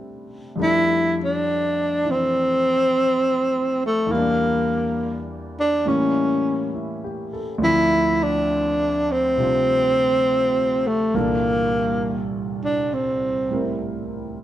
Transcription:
0.00 0.54 C3 medium
0.00 0.56 G3 soft
0.00 0.57 A3 soft
0.00 0.58 C4 soft
0.00 0.58 D4 soft
0.00 0.60 E4 medium
0.56 4.10 F2 soft
0.56 4.10 F3 soft
0.56 4.11 G3 soft
0.56 4.11 A3 soft
0.60 4.12 D4 medium
0.60 1.16 E4 loud
1.24 2.12 D4 medium
2.05 4.08 E3 soft
2.05 4.12 C4 soft
2.11 3.85 C4 loud
3.86 4.13 A3 medium
4.07 5.84 E2 medium
4.07 5.85 E3 soft
4.12 5.85 G3 soft
4.12 5.22 A#3 medium
4.12 5.85 A#3 soft
4.17 5.89 D4 medium
5.60 5.90 D4 medium
5.86 7.61 A2 soft
5.86 7.61 E3 soft
5.86 7.61 G3 soft
5.86 7.61 A#3 soft
5.86 7.62 C#4 medium
5.86 6.74 C#4 medium
6.74 7.29 E4 soft
7.04 7.49 G4 soft
7.33 7.78 A4 soft
7.58 11.12 D2 medium
7.58 11.13 D3 medium
7.58 11.14 F3 medium
7.58 11.14 C4 medium
7.64 8.24 E4 loud
7.64 11.15 E4 medium
8.23 9.13 D4 medium
9.12 10.89 C4 loud
9.37 11.13 C3 soft
9.37 11.14 G3 soft
9.37 11.14 D4 soft
9.37 11.15 F4 soft
10.87 11.17 A3 medium
11.14 14.44 C2 soft
11.14 14.44 G2 soft
11.14 14.44 A#2 soft
11.14 14.44 E3 soft
11.14 12.26 A#3 medium
11.14 14.44 D4 soft
11.14 14.44 A4 medium
12.65 12.95 D4 medium
12.94 13.81 C4 medium
13.51 14.44 A2 soft
13.51 14.44 G3 soft
13.51 14.44 C4 soft
13.51 14.44 E4 soft
13.51 14.44 A#4 soft

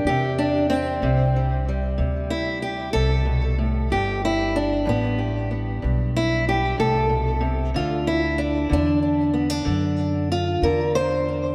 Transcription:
0.05 0.98 E2 medium
0.05 0.38 G4 loud
0.09 1.02 C3 medium
0.39 0.69 D4 loud
0.70 1.98 C4 loud
1.02 1.95 C2 medium
1.02 1.97 C3 medium
1.36 1.68 G3 soft
1.69 5.50 G3 medium
1.98 2.92 D2 medium
1.98 2.93 C3 medium
2.30 2.62 E4 loud
2.62 2.93 G4 medium
2.93 3.88 C2 medium
2.93 3.25 C3 medium
2.93 3.90 A4 loud
3.25 3.58 B2 medium
3.58 3.90 A2 medium
3.90 4.83 G1 medium
3.90 4.84 G2 medium
3.90 4.23 G4 loud
4.25 4.56 E4 loud
4.56 4.87 D4 loud
4.86 5.80 A1 loud
4.86 5.81 G2 medium
4.86 5.20 B3 medium
5.18 6.15 G4 soft
5.51 7.71 B3 soft
5.82 6.77 B1 medium
5.82 7.71 G2 medium
6.16 6.48 E4 loud
6.49 6.79 G4 loud
6.78 7.72 C2 medium
6.78 7.09 A2 medium
6.78 7.75 A4 loud
7.09 7.40 B2 medium
7.41 7.74 C3 medium
7.74 8.68 D2 medium
7.74 8.69 D3 medium
7.74 8.07 F4 loud
8.07 8.39 E4 loud
8.38 8.71 D4 medium
8.70 9.65 E2 medium
8.70 9.64 D3 medium
8.70 9.01 D4 loud
9.02 9.33 D4 soft
9.34 9.50 B3 medium
9.50 10.30 D4 soft
9.65 10.60 F#2 medium
9.65 10.62 D3 medium
10.32 10.63 F4 loud
10.62 11.54 E2 medium
10.62 11.54 D3 medium
10.62 10.95 A#4 loud
10.95 11.54 C5 loud
11.29 11.54 D4 soft

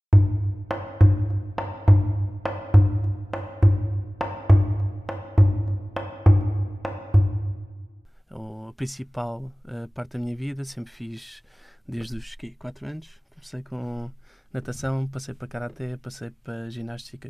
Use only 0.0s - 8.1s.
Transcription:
0.13 tombak dum medium
0.71 tombak tek medium
1.01 tombak dum medium
1.30 tombak ka soft
1.58 tombak tek medium
1.88 tombak dum medium
2.45 tombak tek medium
2.74 tombak dum medium
3.04 tombak ka soft
3.33 tombak tek medium
3.63 tombak dum medium
4.21 tombak tek medium
4.50 tombak dum medium
4.80 tombak ka soft
5.09 tombak tek medium
5.38 tombak dum medium
5.68 tombak ka soft
5.96 tombak tek medium
6.26 tombak dum medium
6.41 tombak ka soft
6.85 tombak tek medium
7.14 tombak dum medium

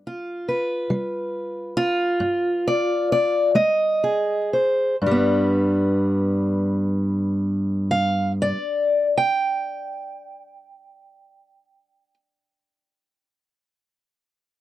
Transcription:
0.00 0.39 G2 medium
0.07 1.76 F4 soft
0.48 2.64 B4 soft
0.90 1.67 G3 medium
1.77 3.56 F4 loud
2.20 3.00 G2 medium
2.68 3.11 D5 medium
3.12 3.55 D5 medium
3.55 4.41 G#3 medium
3.55 4.51 D#5 medium
4.04 4.95 G#4 soft
4.53 4.95 C5 soft
5.02 8.52 G2 medium
5.06 8.56 G3 medium
5.11 8.61 B3 medium
7.91 8.31 F5 medium
8.42 9.06 D5 medium
9.17 12.14 G5 medium

